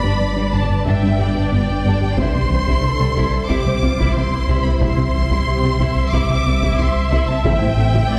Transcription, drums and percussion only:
2.18 taiko
2.67 taiko
3.17 taiko
3.50 taiko
4.00 taiko
4.82 taiko
5.31 taiko
5.80 taiko
6.13 taiko
6.62 taiko
7.45 taiko
7.94 taiko

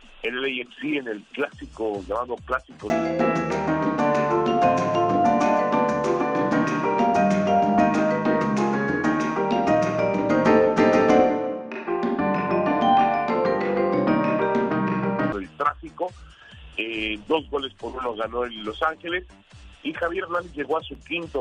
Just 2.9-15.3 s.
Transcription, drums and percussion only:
3.04 high conga, maracas
3.19 high bongo, high conga, maracas
3.34 high bongo, high conga, maracas
3.50 high bongo, high conga, maracas
3.66 high bongo, high conga, maracas
3.82 high bongo, low bongo, high conga, maracas
3.98 high bongo, high conga, maracas
4.14 high bongo, high conga, maracas
4.30 high conga, maracas
4.46 high bongo, high conga, maracas
4.62 high bongo, high conga, maracas
4.77 high bongo, high conga, low conga, maracas
4.93 high bongo, high conga, maracas
5.09 high bongo, low bongo, high conga, maracas
5.25 high bongo, high conga, maracas
5.40 high bongo, high conga, maracas
5.57 high conga, maracas
5.72 high bongo, high conga, maracas
5.88 high bongo, high conga, maracas
6.04 high bongo, high conga, maracas
6.19 high bongo, high conga, maracas
6.35 low bongo, high conga, maracas
6.51 low bongo, high conga, maracas
6.67 high bongo, high conga, maracas
6.83 high conga, maracas
6.98 high bongo, high conga, maracas
7.14 high bongo, high conga, maracas
7.31 high bongo, high conga, low conga, maracas
7.46 high bongo, high conga, maracas
7.62 high bongo, low bongo, high conga, maracas
7.78 high bongo, high conga, maracas
7.94 high bongo, high conga, maracas
8.10 high conga, maracas
8.25 high bongo, high conga, maracas
8.41 high bongo, high conga, maracas
8.57 high bongo, high conga, maracas
8.72 high bongo, high conga, maracas
8.88 high bongo, low bongo, high conga, maracas
9.04 high bongo, high conga, maracas
9.19 high bongo, high conga, maracas
9.35 high conga, maracas
9.51 high bongo, high conga, maracas
9.66 high bongo, high conga, maracas
9.82 high bongo, high conga, low conga, maracas
9.98 high bongo, high conga, low conga, maracas
10.13 high bongo, low bongo, high conga, maracas
10.29 high bongo, high conga, maracas
10.45 low bongo, high conga, maracas
10.77 low bongo, high conga, maracas
10.92 low bongo, high conga, maracas
11.09 low bongo, high conga, maracas
11.72 high bongo, high conga
11.88 high conga
12.03 high bongo, high conga
12.19 high bongo, high conga
12.34 high bongo, high conga, low conga
12.50 high bongo, high conga, low conga
12.66 high bongo, low bongo, high conga
12.81 high bongo, high conga
12.97 high bongo, high conga
13.13 high conga
13.28 high bongo, high conga
13.44 high bongo, high conga
13.60 high bongo, high conga
13.76 high bongo, high conga
13.92 high bongo, low bongo, high conga
14.08 high bongo, high conga
14.23 high bongo, high conga
14.40 high conga
14.55 high bongo, high conga
14.71 high bongo, high conga
14.87 high bongo, high conga, low conga
15.03 high bongo, high conga, low conga
15.19 high bongo, low bongo, high conga

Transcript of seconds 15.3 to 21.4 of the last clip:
del tráfico. Eh, dos goles por uno ganó el Los Ángeles. Y Javier Hernández llegó a su quinto